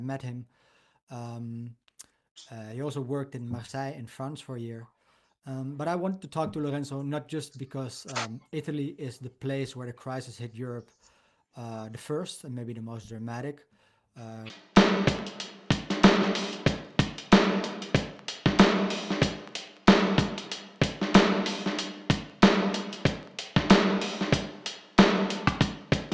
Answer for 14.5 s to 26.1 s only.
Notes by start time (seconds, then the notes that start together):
14.76 snare, closed hi-hat
15.07 kick, closed hi-hat
15.27 closed hi-hat
15.40 closed hi-hat
15.71 kick, closed hi-hat
15.90 snare, closed hi-hat
16.03 snare, closed hi-hat
16.22 snare
16.35 open hi-hat
16.53 closed hi-hat
16.66 kick, closed hi-hat
16.99 kick, closed hi-hat
17.18 closed hi-hat
17.32 snare, closed hi-hat
17.64 closed hi-hat
17.82 closed hi-hat
17.95 kick, closed hi-hat
18.28 closed hi-hat
18.46 kick, snare
18.59 snare, closed hi-hat
18.90 open hi-hat
19.10 snare
19.22 kick, closed hi-hat
19.55 closed hi-hat
19.87 snare, closed hi-hat
20.18 kick, closed hi-hat
20.38 closed hi-hat
20.51 closed hi-hat
20.82 kick, closed hi-hat
21.01 snare
21.14 snare, closed hi-hat
21.46 open hi-hat
21.66 snare
21.79 closed hi-hat
22.10 kick, closed hi-hat
22.42 snare, closed hi-hat
22.74 closed hi-hat
22.93 closed hi-hat
23.05 kick, closed hi-hat
23.39 closed hi-hat
23.56 kick, snare
23.70 snare, closed hi-hat
24.01 open hi-hat
24.21 snare
24.32 kick, closed hi-hat
24.66 closed hi-hat
24.98 snare, closed hi-hat
25.30 closed hi-hat
25.47 kick, closed hi-hat
25.61 kick, closed hi-hat
25.92 kick, closed hi-hat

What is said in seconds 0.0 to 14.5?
met him um, uh, he also worked in Marseille in France for a year. Um, but I want to talk to Lorenzo not just because um, Italy is the place where the crisis hit Europe uh, the first and maybe the most dramatic, uh,